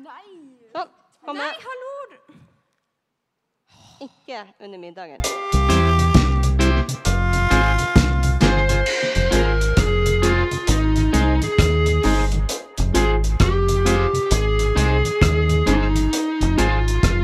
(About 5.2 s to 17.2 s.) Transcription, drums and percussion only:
5.24 closed hi-hat loud
5.52 closed hi-hat soft
5.70 closed hi-hat medium
5.99 closed hi-hat soft
6.14 kick loud
6.14 snare loud
6.14 closed hi-hat medium
6.43 closed hi-hat medium
6.61 closed hi-hat medium
6.89 closed hi-hat medium
7.05 closed hi-hat medium
7.33 closed hi-hat soft
7.51 closed hi-hat medium
7.79 closed hi-hat medium
7.96 kick loud
7.96 snare loud
7.96 closed hi-hat loud
8.23 closed hi-hat medium
8.41 snare medium
8.41 closed hi-hat medium
8.69 closed hi-hat medium
8.86 crash medium
9.15 closed hi-hat soft
9.32 closed hi-hat medium
9.61 closed hi-hat soft
9.77 kick loud
9.77 cross-stick loud
9.77 closed hi-hat medium
10.06 closed hi-hat medium
10.23 closed hi-hat medium
10.51 closed hi-hat medium
10.67 closed hi-hat medium
10.96 closed hi-hat soft
11.14 closed hi-hat medium
11.42 closed hi-hat soft
11.59 kick loud
11.59 cross-stick loud
11.59 closed hi-hat medium
11.86 closed hi-hat soft
12.03 open hi-hat medium
12.32 closed hi-hat medium
12.49 closed hi-hat medium
12.78 closed hi-hat soft
12.95 closed hi-hat medium
13.24 closed hi-hat soft
13.40 kick loud
13.40 cross-stick loud
13.40 closed hi-hat medium
13.69 closed hi-hat medium
13.86 closed hi-hat medium
14.15 closed hi-hat medium
14.31 closed hi-hat medium
14.59 closed hi-hat soft
14.77 closed hi-hat medium
15.05 closed hi-hat medium
15.22 kick loud
15.22 cross-stick loud
15.22 closed hi-hat medium
15.49 closed hi-hat soft
15.67 closed hi-hat medium
15.96 closed hi-hat medium
16.13 closed hi-hat medium
16.41 closed hi-hat soft
16.58 closed hi-hat medium
16.88 closed hi-hat medium
17.03 kick loud
17.03 cross-stick loud
17.03 closed hi-hat medium

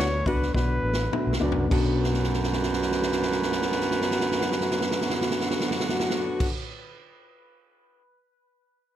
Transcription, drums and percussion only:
0.26 kick loud
0.26 ride medium
0.42 snare soft
0.54 kick medium
0.54 snare medium
0.93 snare medium
1.13 mid tom medium
1.33 snare medium
1.52 floor tom loud
1.71 kick loud
1.71 crash loud
2.04 snare medium
2.14 snare soft
2.24 snare soft
2.33 snare soft
2.43 snare medium
2.53 snare medium
2.63 snare medium
2.73 snare medium
2.82 snare medium
2.92 snare medium
3.02 snare medium
3.12 snare medium
3.22 snare medium
3.32 snare medium
3.42 snare medium
3.52 snare medium
3.62 snare medium
3.72 snare medium
3.81 snare medium
3.91 snare medium
4.01 snare medium
4.11 snare medium
4.20 snare medium
4.31 snare medium
4.41 snare medium
4.52 snare medium
4.61 snare medium
4.71 snare medium
4.81 snare medium
4.91 snare medium
5.01 snare medium
5.10 snare medium
5.21 snare medium
5.31 snare medium
5.40 snare medium
5.51 snare medium
5.61 snare medium
5.71 snare medium
5.80 snare medium
5.89 snare medium
6.00 snare loud
6.10 snare loud
6.40 kick loud
6.40 crash loud

